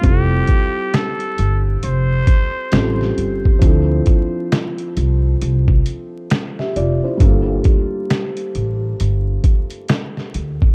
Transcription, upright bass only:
X:1
M:4/4
L:1/16
Q:"Swing 16ths" 1/4=67
K:Gdor
V:1 name="Upright bass" clef=bass
F,,,2 z4 G,,,2 F,,,2 z2 A,,,2 G,,, z | D,,2 z4 C,,2 C,,2 z4 F,,, z | G,,,2 z4 A,,,2 G,,,2 z4 D,, z |]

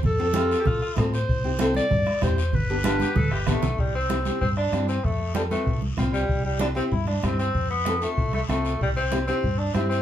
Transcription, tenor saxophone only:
X:1
M:4/4
L:1/16
Q:1/4=191
K:C
V:1 name="Tenor saxophone"
z4 F3 G F2 F3 z3 | z16 | z4 F2 G2 A2 G2 A,4 | G,2 C6 C2 D4 C2 |
A,4 G,2 A,4 z4 G,2- | G,2 G,2 D2 C2 E2 D2 C2 C2- | C2 B,4 A,4 A,2 A,4 | G,2 C4 C4 D2 C2 C2 |]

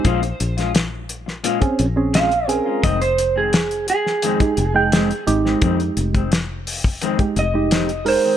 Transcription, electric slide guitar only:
X:1
M:4/4
L:1/16
Q:1/4=86
K:Fm
V:1 name="Electric slide guitar"
c4 z8 f2 B2 | e c2 A3 A8 z2 | z8 z2 e4 c2 |]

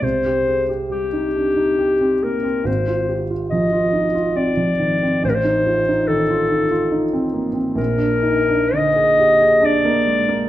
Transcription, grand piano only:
X:1
M:3/4
L:1/16
Q:1/4=69
K:Fdor
V:1 name="Grand piano"
C,, G A G G, E D E G C B, C | A,,, F G F F, F E F C F, E, C | =A,,, E F E E, F E F E C B, C | B,,, D E D D, A G A D B, A, B, |]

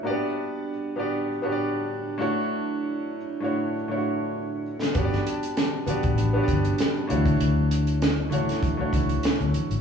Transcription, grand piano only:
X:1
M:4/4
L:1/16
Q:"Swing 16ths" 1/4=98
K:D
V:1 name="Grand piano"
[^A,B,DFGd]4 z2 [B,DFGd]2 z [B,DFGcd]4- [B,DFGcd] [=A,DEFc]2- | [A,DEFc]4 z2 [A,DEFc]2 z [A,DE=F^Fc]4- [A,DE=F^Fc] z2 | [B,DFGcd]4 z2 [B,DFGd]2 z [B,DFGcd]4- [B,DFGcd] [A,DEFc]2- | [A,DEFc]4 z2 [A,DEFc]2 z [A,DEFc]4- [A,DEFc] z2 |]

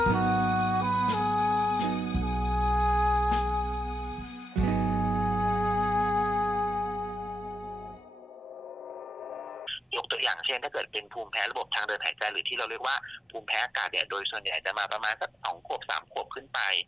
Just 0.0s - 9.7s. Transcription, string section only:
X:1
M:4/4
L:1/8
Q:"Swing" 1/4=47
K:G#m
V:1 name="String section"
[B,fgd']8 | [B,Gdf]8 |]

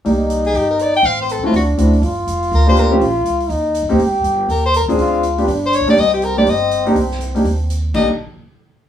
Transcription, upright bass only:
X:1
M:4/4
L:1/8
Q:"Swing" 1/4=243
K:Cm
V:1 name="Upright bass" clef=bass
C,,4 G,,,4 | =A,,,3 z D,,2 D,,2 | G,,,2 F,,,2 D,,4 | B,,,2 _D,,2 E,,2- (3E,, G,, E,, |
A,,,2 G,,,2 E,,2- (3E,, G,, _D,, | D,,4 G,,,2- (3G,,, =B,,, _D,, | C,,4 G,,,4 | C,,4 E,,4 |
C,, z6 z |]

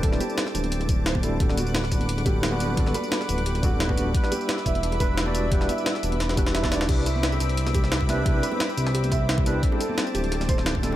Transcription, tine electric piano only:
X:1
M:4/4
L:1/16
Q:1/4=175
K:Clyd
V:1 name="Tine electric piano"
[CDEA]8- [CDEA]2 z4 [G,CDEA]2 | [G,B,DAf]8- [G,B,DAf]2 [G,B,DFA]3 [G,B,DFB]3 | [G,B,DFA]8- [G,B,DFA]2 [G,B,DFA]3 [G,B,DFB]3 | [G,DEBf]8- [G,DEBf]2 [G,DEFB]3 [G,DEFd]3 |
[G,DEBf]8- [G,DEBf]2 [G,DEFB]3 [G,DEFd]3 | [G,CDEB]8- [G,CDEB]2 z4 [G,CDEB]2 | [G,CDEB]8- [G,CDEB]2 z4 [G,CDEB]2 | [G,CDEA]8- [G,CDEA]2 z4 [G,CDEA]2 |]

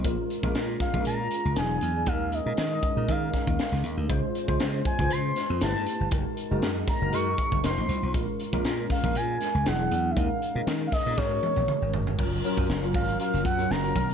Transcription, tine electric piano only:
X:1
M:4/4
L:1/16
Q:"Swing 16ths" 1/4=119
K:Gblyd
V:1 name="Tine electric piano"
[A,DFB]2 z [A,DFB]3 z [A,DFAB]4- [A,DFAB] [^F,=D=E^G]3 z | [A,DEB]2 z [A,DEB]3 z [A,DEB] [A,DEB]4- [A,DEB] z3 | [A,DFc]2 z [A,DFc]3 z [A,DF_c=c]4- [A,DF_c=c] [=A,=E=GB=B]3 z | [A,EGB]2 z [A,EGB]3 z [A,EGB] [A,EGB]4 [=A,EFBc]3 z |
[A,DFB]2 z [A,DFB]3 z [A,DFB]4- [A,DFB] [^F,=D=E^G]3 z | [A,DEB]2 z [A,DEB]3 z [A,DEB] [A,DGB]4- [A,DGB] z3 | [G,DFB] z [G,DFB]2 z [G,DFB]2 z [G,DFB]2 z [G,DFB] z [G,DFB] [E,_CDB]2 |]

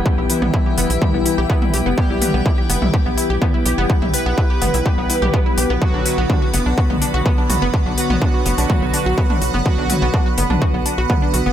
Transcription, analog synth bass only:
X:1
M:4/4
L:1/16
Q:1/4=125
K:Bm
V:1 name="Analog synth bass" clef=bass
z B,,, z B,,, z2 F,,, B,,, z B,,, z B,,, z2 B,,, F,,, | z B,,, z B,,, z2 F,,, B,,, z B,,, z B,,, z2 B,,, F,,, | z B,,, z B,,, z2 F,,, B,,, z B,,, z B,,, z2 B,,, B,,, | z B,,, z B,,, z2 F,,, B,,, z B,,, z B,,, z2 B,,, F,,, |
z B,,, z B,,, z2 F,,, B,,, z B,,, z B,,, z2 B,,, F,,, | z B,,, z B,,, z2 F,,, B,,, z B,,, z B,,, z2 B,,, F,,, |]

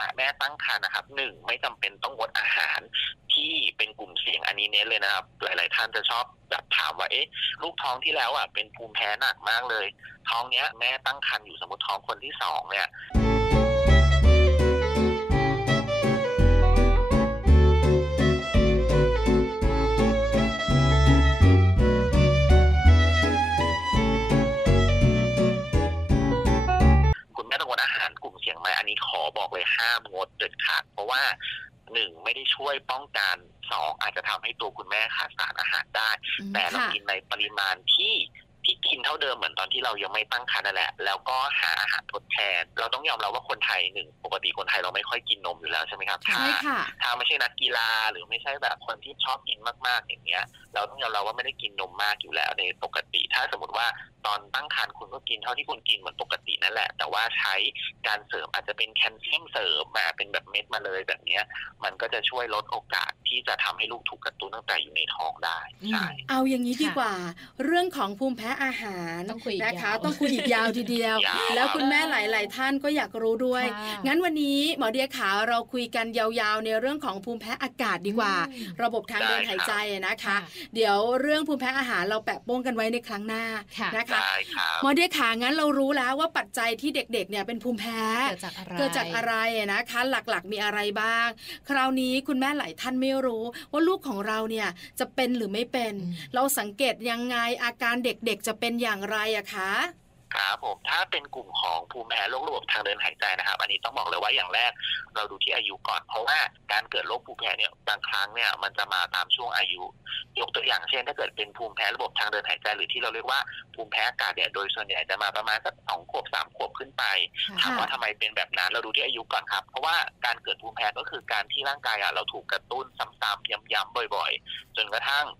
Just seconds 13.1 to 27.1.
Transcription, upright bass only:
X:1
M:3/4
L:1/8
Q:"Swing" 1/4=167
K:Amix
V:1 name="Upright bass" clef=bass
A,,,2 B,,,2 C,,2 | D,,6 | A,,,6 | E,,,4 A,,,2 |
D,,6 | A,,,6 | A,,,6 | C,,4 F,,2 |
B,,,2 C,,2 D,,2 | E,,6 | A,,,4 F,,,2 | B,,,4 E,,2 |
A,,,2 B,,,2 C,,2 |]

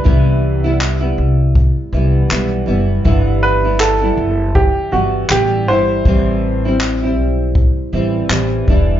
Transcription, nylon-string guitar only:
X:1
M:4/4
L:1/16
Q:"Swing 16ths" 1/4=80
K:Ador
V:1 name="Nylon-string guitar" clef=bass
[C,E,G,B,E]3 [G,B,E]2 [G,B,E]4- [G,B,E] [E,G,B,E]2 [E,G,B,E]2 [E,G,B,E]2 | [G,,D,E,G,B,E]3 [E,G,B,E]2 [E,G,B,E]4- [E,G,B,E] [E,G,B,E]2 [E,G,B,E]2 [E,G,E]2 | [A,,E,G,CE]3 [G,CE]2 [G,CE]4- [G,CE] [E,G,CE]2 [E,G,CE]2 [E,G,DE]2 |]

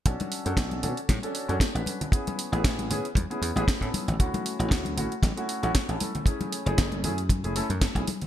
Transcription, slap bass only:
X:1
M:4/4
L:1/16
Q:"Swing 16ths" 1/4=116
K:Bdor
V:1 name="Slap bass" clef=bass
B,,, z2 F,, B,,,2 B,, z A,, z2 F,, z A,,, z2 | z3 A,,, A,,,2 A,, z E,, z E,, A,,, z A,, z A,,, | D,, z2 A,,, D,,2 A,,, z A,,, z2 A,,, z A,,, z2 | z3 F,,, F,,,2 F,,3 F,,, z F,, z B,,, z2 |]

